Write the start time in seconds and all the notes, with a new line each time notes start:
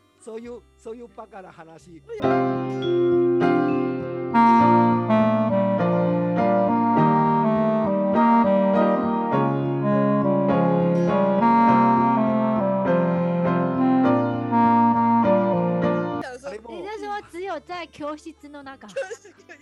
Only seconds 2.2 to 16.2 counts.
Already playing: F3 F4
2.22 C3 C4 F4 G4 E5
2.31 F5
2.54 D#4
2.70 F4
2.82 C4 F4
3.12 F4
3.40 F3 C4 D4 F4 G4 F5
3.68 C4 G4
4.00 C4
4.30 A#3 D#4
4.46 F4
4.59 A#2 F3 D4 F4 D5
4.90 D4
5.09 A3
5.19 A#3
5.49 G3 D4
5.78 F3 A#3 D4 F4 A#4 D5
6.08 D4
6.36 G3 A#3 D4 F4 F5
6.67 A#3 D4
6.96 D#3 G3 D#4 G4 D#5
7.25 D#4
7.44 A3
7.55 A#3
7.84 G3 D#4
8.12 A#3 D#4 G4 D#5
8.43 G3 D#4
8.73 A#3 D#4 F4 D#5
8.81 G4
8.97 C4
9.03 A#3 D#4
9.31 C#3 G#3 C#4 F4 G#4 C#5
9.62 F4
9.80 G#3
9.92 C#4
10.21 G3 F4
10.48 F3 G#3 C#4 F4 G#4 C#5
10.79 D#4
10.95 F4
11.07 G#3 C#4 F4 C#5
11.12 G3
11.38 A#3 F4
11.67 C3 G3 C4 F4 G4 C5
11.97 F4
12.17 A3
12.27 C4
12.56 F4
12.61 G3
12.85 C3 F3 G3 C4 F4 G4 C5
13.16 F4
13.44 C3 G3 C4 F4 C5
13.74 C4 F4
14.03 A#2 A#3 D4 F4 A#4 D5
14.33 D4
14.51 A#3
14.64 A#3
14.94 A#3 D4
15.23 G3 A#3 D4 F4 A#4 D5
15.53 F3 D4
15.82 A#3 D4 F4 D5
16.13 D4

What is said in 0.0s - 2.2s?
そういう、そういうバカな話。